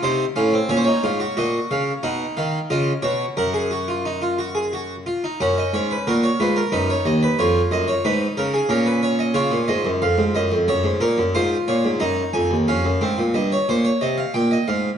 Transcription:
0.03 0.23 C3 medium
0.03 0.23 D#4 medium
0.03 0.24 C5 medium
0.36 0.57 A2 medium
0.36 0.52 C#4 medium
0.36 0.57 F5 medium
0.53 0.69 C4 medium
0.69 0.90 A#2 medium
0.69 0.86 C#4 medium
0.69 0.76 C#5 medium
0.77 0.84 C5 medium
0.84 1.03 D#4 medium
0.84 1.35 C#5 medium
1.03 1.24 G#2 medium
1.03 1.20 F4 medium
1.20 1.36 F#4 medium
1.37 1.58 A#2 medium
1.37 2.01 F#4 medium
1.37 1.58 D#5 medium
1.71 1.91 C#3 medium
1.71 1.91 F5 medium
2.03 2.24 B2 medium
2.03 2.68 D#4 medium
2.03 2.24 F#5 medium
2.37 2.58 D#3 medium
2.37 2.57 F5 medium
2.70 2.91 C#3 medium
2.70 2.91 F4 medium
2.70 2.91 D#5 medium
3.02 3.24 B2 medium
3.02 3.24 F#4 medium
3.02 3.23 C#5 medium
3.37 5.03 F#2 medium
3.37 3.53 A#4 medium
3.37 5.03 F#5 medium
3.54 3.70 G#4 medium
3.71 3.87 F#4 medium
3.88 4.04 F4 soft
4.05 4.21 D#4 medium
4.22 4.38 F4 medium
4.39 4.55 F#4 medium
4.55 4.72 G#4 medium
4.73 4.94 F#4 medium
5.06 5.23 F4 medium
5.24 5.40 D#4 soft
5.40 5.61 F#2 medium
5.40 6.06 C#4 medium
5.40 5.57 F#5 medium
5.58 5.74 D#5 medium
5.73 5.94 G#2 medium
5.73 5.90 C#5 medium
5.91 6.07 B4 soft
6.07 6.28 A#2 medium
6.07 6.28 F#4 medium
6.07 6.24 A#4 medium
6.23 6.40 C#5 medium
6.40 6.61 G#2 medium
6.40 6.61 F4 medium
6.40 6.57 B4 medium
6.56 6.73 A#4 medium
6.72 6.93 F#2 medium
6.72 7.37 D#4 medium
6.72 6.89 B4 medium
6.90 7.06 C#5 medium
7.05 7.26 D#2 medium
7.05 7.22 D#5 medium
7.23 7.39 B4 medium
7.39 7.60 F2 medium
7.39 8.03 F4 medium
7.39 7.60 C#5 medium
7.71 7.92 F#2 medium
7.71 7.88 D#5 medium
7.88 8.05 C#5 medium
8.05 8.26 G#2 medium
8.05 8.69 D#4 medium
8.05 8.25 B4 medium
8.37 8.58 C#3 medium
8.37 8.54 A#4 medium
8.54 8.70 G#4 medium
8.69 9.34 A#2 medium
8.69 9.34 C#4 medium
8.69 8.86 A#4 medium
8.86 9.03 B4 medium
9.03 9.19 C#5 medium
9.19 9.36 D#5 medium
9.34 9.51 C#3 medium
9.34 11.30 F4 medium
9.34 9.56 C#5 loud
9.52 9.69 A#2 medium
9.68 9.85 G#2 medium
9.68 9.89 D#5 loud
9.85 10.02 F#2 medium
10.02 10.19 F2 medium
10.02 10.23 F5 medium
10.18 10.35 G#2 medium
10.35 10.51 F#2 medium
10.35 10.56 D#5 medium
10.52 10.68 F2 medium
10.68 10.85 F#2 medium
10.68 10.89 C#5 loud
10.84 11.01 G#2 medium
11.01 11.17 A#2 medium
11.01 11.22 A#4 medium
11.18 11.34 F#2 medium
11.35 11.56 G#2 medium
11.35 11.99 F4 medium
11.35 11.55 C5 loud
11.68 11.84 A#2 medium
11.68 11.89 C#5 medium
11.85 12.01 G#2 medium
12.00 12.21 F#2 medium
12.00 12.65 D#4 medium
12.00 12.21 D#5 medium
12.33 12.50 F2 medium
12.33 12.54 G#5 medium
12.51 12.67 D#2 medium
12.68 12.84 F2 medium
12.68 12.89 C#4 medium
12.68 13.33 F5 medium
12.85 13.01 F#2 medium
13.01 13.18 G#2 medium
13.01 13.22 C4 medium
13.18 13.34 A#2 medium
13.34 13.55 G2 medium
13.34 13.51 D#5 medium
13.52 13.68 C#5 medium
13.69 13.89 A#2 medium
13.69 13.85 C5 medium
13.84 14.01 C#5 medium
14.01 14.22 C3 medium
14.01 14.18 D#5 medium
14.18 14.34 F5 medium
14.34 14.55 A#2 medium
14.34 14.51 G5 medium
14.51 14.67 D#5 medium
14.68 14.89 G#2 medium
14.68 14.88 F5 medium

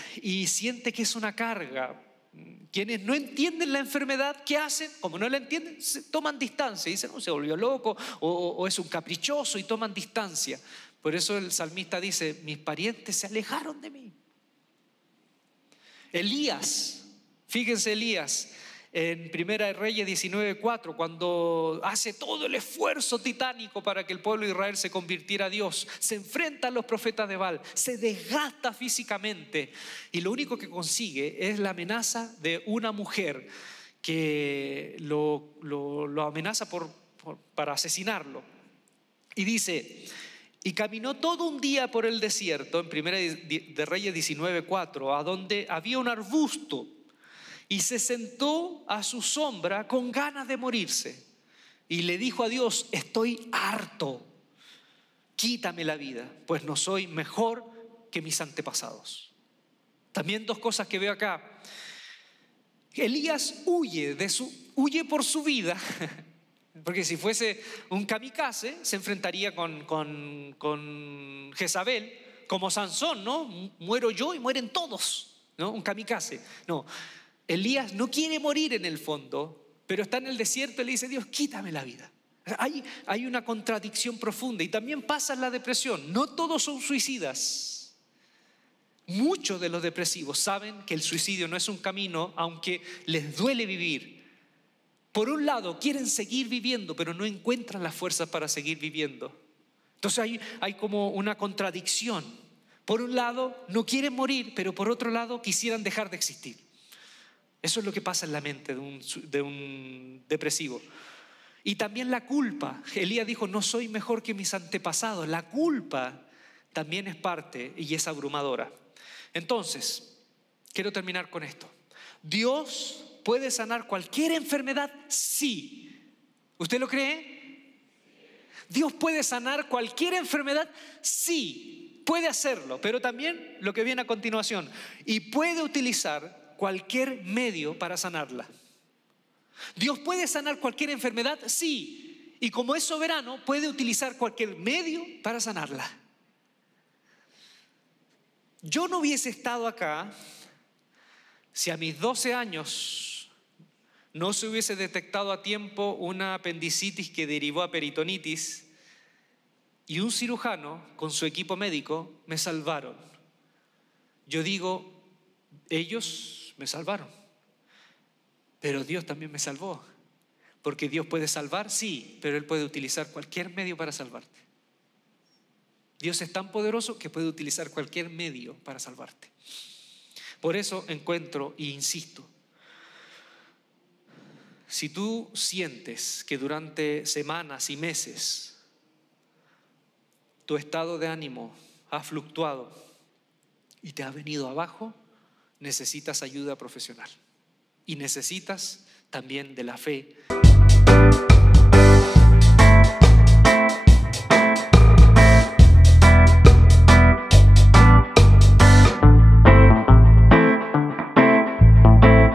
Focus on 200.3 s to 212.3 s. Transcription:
200.44 200.84 G1 medium
200.44 kick loud
200.44 closed hi-hat medium
200.69 closed hi-hat medium
200.87 201.10 A1 medium
200.87 201.09 G3 medium
200.87 201.03 B3 medium
200.87 201.09 B3 medium
200.87 201.03 D4 medium
200.87 201.10 D4 medium
200.87 201.04 G4 medium
200.87 201.04 B4 loud
200.87 cross-stick medium
200.87 closed hi-hat medium
201.12 201.19 G4 soft
201.12 201.19 B4 soft
201.12 closed hi-hat soft
201.30 201.70 G1 medium
201.30 kick loud
201.30 cross-stick loud
201.30 closed hi-hat medium
201.54 kick medium
201.54 closed hi-hat medium
201.72 201.96 G1 medium
201.72 201.95 G3 medium
201.72 201.89 B3 medium
201.72 201.95 B3 medium
201.72 201.89 D4 medium
201.72 201.96 D4 medium
201.72 201.89 G4 medium
201.72 201.90 B4 loud
201.72 open hi-hat medium
201.98 202.05 G4 soft
201.98 202.05 B4 soft
202.16 202.56 A1 medium
202.16 kick loud
202.16 closed hi-hat medium
202.41 closed hi-hat medium
202.59 202.82 G1 medium
202.59 202.81 A3 medium
202.59 202.81 C4 medium
202.59 202.81 E4 medium
202.59 closed hi-hat medium
202.84 closed hi-hat soft
203.02 203.41 A1 loud
203.02 kick loud
203.02 cross-stick loud
203.02 closed hi-hat medium
203.27 closed hi-hat soft
203.45 203.67 A3 medium
203.45 203.67 C4 medium
203.45 203.67 E4 medium
203.45 closed hi-hat medium
203.69 closed hi-hat soft
203.87 kick loud
203.87 closed hi-hat loud
204.13 closed hi-hat medium
204.30 204.52 A3 medium
204.30 204.53 C4 medium
204.30 204.53 E4 medium
204.30 cross-stick medium
204.30 closed hi-hat medium
204.56 closed hi-hat soft
204.73 205.37 A1 medium
204.73 kick loud
204.73 cross-stick loud
204.73 closed hi-hat medium
204.98 kick medium
204.98 closed hi-hat medium
205.16 205.38 A3 medium
205.16 205.39 C4 loud
205.16 205.39 E4 loud
205.16 open hi-hat medium
205.41 closed hi-hat soft
205.59 206.41 E1 loud
205.59 kick loud
205.59 closed hi-hat medium
205.85 closed hi-hat soft
206.02 206.24 G3 medium
206.02 206.24 B3 medium
206.02 206.25 E4 medium
206.02 closed hi-hat medium
206.27 closed hi-hat soft
206.45 207.09 E1 medium
206.45 kick loud
206.45 cross-stick loud
206.45 closed hi-hat medium
206.70 closed hi-hat soft
206.88 207.10 G3 medium
206.88 207.10 B3 medium
206.88 207.11 E4 medium
206.88 closed hi-hat medium
207.31 207.71 G1 loud
207.31 closed hi-hat medium
207.56 closed hi-hat medium
207.74 207.97 A1 medium
207.74 207.96 G3 medium
207.74 207.96 B3 medium
207.74 207.97 D4 medium
207.74 cross-stick medium
207.74 closed hi-hat medium
208.16 208.57 G1 medium
208.16 cross-stick loud
208.16 closed hi-hat medium
208.41 closed hi-hat medium
208.59 208.83 G1 medium
208.59 208.82 G3 medium
208.59 208.82 B3 medium
208.59 208.82 D4 medium
208.59 open hi-hat medium
208.84 cross-stick medium
208.84 closed hi-hat soft
209.03 209.42 A1 loud
209.03 209.18 D3 medium
209.45 209.69 G1 medium
209.45 209.61 C3 medium
209.45 209.68 A3 medium
209.45 209.62 C4 medium
209.45 209.68 C4 medium
209.45 209.62 E4 medium
209.45 209.68 E4 medium
209.45 209.62 A4 medium
209.45 209.62 C5 medium
209.70 209.82 A2 medium
209.88 210.28 A1 loud
209.88 210.04 C3 medium
210.31 210.47 E3 medium
210.31 210.53 A3 medium
210.31 210.48 C4 medium
210.31 210.53 C4 medium
210.31 210.48 E4 medium
210.31 210.54 E4 medium
210.31 210.48 A4 medium
210.31 210.48 C5 loud
210.74 210.90 D3 medium
210.99 muted clean electric guitar stroke soft
211.17 211.33 C3 medium
211.17 211.39 A3 medium
211.17 211.33 C4 loud
211.17 211.39 C4 medium
211.17 211.34 E4 medium
211.17 211.39 E4 medium
211.17 211.34 A4 medium
211.17 211.34 C5 loud
211.61 212.24 A1 medium
211.85 211.96 A2 medium
212.02 212.18 A2 medium
212.02 212.24 A3 medium
212.02 212.19 C4 medium
212.02 212.25 C4 medium
212.02 212.19 E4 medium
212.02 212.25 E4 medium
212.02 212.20 A4 medium
212.02 212.20 C5 medium
212.27 muted clean electric guitar stroke soft

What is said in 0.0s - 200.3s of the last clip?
y siente que es una carga. Quienes no entienden la enfermedad, ¿qué hacen? Como no la entienden, toman distancia. Dicen, no, se volvió loco o, o es un caprichoso y toman distancia. Por eso el salmista dice, mis parientes se alejaron de mí. Elías Fíjense Elías en Primera de Reyes 19:4, cuando hace todo el esfuerzo titánico para que el pueblo de Israel se convirtiera a Dios, se enfrenta a los profetas de Baal, se desgasta físicamente y lo único que consigue es la amenaza de una mujer que lo, amenaza por, para asesinarlo. Y dice, y caminó todo un día por el desierto, en Primera de Reyes 19:4, a donde había un arbusto y se sentó a su sombra con ganas de morirse. Y le dijo a Dios, estoy harto, quítame la vida, pues no soy mejor que mis antepasados. También dos cosas que veo acá. Elías huye, de su, huye por su vida, porque si fuese un kamikaze se enfrentaría con, con, con Jezabel, como Sansón, ¿no? Muero yo y mueren todos, ¿no? Un kamikaze. No, Elías no quiere morir en el fondo, pero está en el desierto y le dice, Dios, quítame la vida. Hay, una contradicción profunda y también pasa en la depresión. No todos son suicidas. Muchos de los depresivos saben que el suicidio no es un camino, aunque les duele vivir. Por un lado, quieren seguir viviendo, pero no encuentran las fuerzas para seguir viviendo. Entonces hay como una contradicción. Por un lado, no quieren morir, pero por otro lado, quisieran dejar de existir. Eso es lo que pasa en la mente de un, depresivo. Y también la culpa. Elías dijo, no soy mejor que mis antepasados. La culpa también es parte y es abrumadora. Entonces, quiero terminar con esto. Dios puede sanar cualquier enfermedad, sí. ¿Usted lo cree? Dios puede sanar cualquier enfermedad, sí. Puede hacerlo, pero también lo que viene a continuación. Y puede utilizar cualquier medio para sanarla. Dios puede sanar cualquier enfermedad, sí, y como es soberano, puede utilizar cualquier medio para sanarla. Yo no hubiese estado acá si a mis 12 años no se hubiese detectado a tiempo una apendicitis que derivó a peritonitis y un cirujano con su equipo médico me salvaron. Yo digo, ellos me salvaron, pero Dios también me salvó. Porque Dios puede salvar, sí, pero Él puede utilizar cualquier medio para salvarte. Dios es tan poderoso que puede utilizar cualquier medio para salvarte. Por eso encuentro e insisto, si tú sientes que durante semanas y meses tu estado de ánimo ha fluctuado y te ha venido abajo, necesitas ayuda profesional y necesitas también de la fe